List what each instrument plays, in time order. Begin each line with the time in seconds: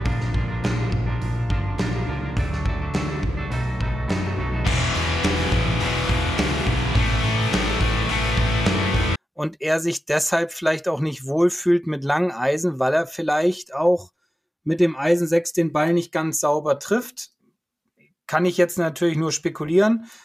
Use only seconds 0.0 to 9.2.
0.04 picked electric bass A#1, clean electric guitar A#2 D3 F3 A#3 D4, kick, open hi-hat
0.21 snare
0.33 picked electric bass A#1, clean electric guitar D3 F3 A#3 D4, kick
0.48 clean electric guitar F3 A#3 D4
0.62 picked electric bass A#1, clean electric guitar A#2 D3 F3 A#3 D4, snare, open hi-hat
0.77 clean electric guitar F3 A#3 D4
0.92 picked electric bass A#1, muted clean electric guitar stroke, kick
1.06 clean electric guitar F3 A#3 D4
1.22 picked electric bass A#1, open hi-hat
1.50 picked electric bass G1, clean electric guitar D3 F3 A#3 D4, kick
1.78 picked electric bass A#1, clean electric guitar A#2 D3 F3 A#3 D4, snare, open hi-hat
1.93 clean electric guitar F3 A#3 D4
2.07 picked electric bass C#2, clean electric guitar D3 F3 A#3 D4
2.21 clean electric guitar F3 A#3 D4
2.36 picked electric bass D2, clean electric guitar D3 F#3 A3 D4, kick, open hi-hat
2.53 snare
2.66 picked electric bass D2, clean electric guitar D3 F#3 A3 D4, kick
2.80 clean electric guitar F#3 A3 D4
2.94 picked electric bass D2, clean electric guitar D3 F#3 A3 D4, snare, open hi-hat
3.08 clean electric guitar F#3 A3 D4
3.23 picked electric bass C#2, muted clean electric guitar stroke, kick
3.37 clean electric guitar F#3 A3 D4
3.50 picked electric bass B1, clean electric guitar B2 F#3 A3 D#4, open hi-hat
3.80 picked electric bass B1, clean electric guitar B2 F#3 A3 D#4, kick
4.08 picked electric bass F#2, clean electric guitar B2 F#3 A3 D#4, snare, open hi-hat
4.23 clean electric guitar F#3 A3 D#4
4.37 picked electric bass B1, clean electric guitar B2 F#3 A3 D#4
4.52 clean electric guitar F#3 A3 D#4
4.66 picked electric bass E1, distorted electric guitar E2 B2 E3, kick, crash
4.94 picked electric bass E1, distorted electric guitar E2 B2 E3, open hi-hat
5.23 picked electric bass E1, distorted electric guitar E2 B2 E3, snare, open hi-hat
5.39 snare
5.51 picked electric bass A1, distorted electric guitar E2 B2 E3, kick, snare, open hi-hat
5.80 picked electric bass E1, distorted electric guitar E2 B2 E3, open hi-hat
6.09 picked electric bass E1, distorted electric guitar E2 B2 E3, kick, open hi-hat
6.37 picked electric bass C#2, distorted electric guitar E2 B2 E3, snare, open hi-hat
6.66 picked electric bass B1, distorted electric guitar E2 B2 E3, kick, open hi-hat
6.95 picked electric bass A1, distorted electric guitar A2 E3 A3, kick, open hi-hat
7.23 distorted electric guitar A2 E3 A3, picked electric bass A2, open hi-hat
7.52 picked electric bass A1, distorted electric guitar A2 E3 A3, snare, open hi-hat
7.80 picked electric bass A1, distorted electric guitar A2 E3 A3, kick, open hi-hat
8.09 picked electric bass A1, distorted electric guitar A2 E3 A3, open hi-hat
8.37 picked electric bass A1, distorted electric guitar A2 E3 A3, kick, open hi-hat
8.65 picked electric bass F#2, distorted electric guitar A2 E3 A3, snare, open hi-hat
8.94 picked electric bass E1, distorted electric guitar A2 E3 A3, kick, open hi-hat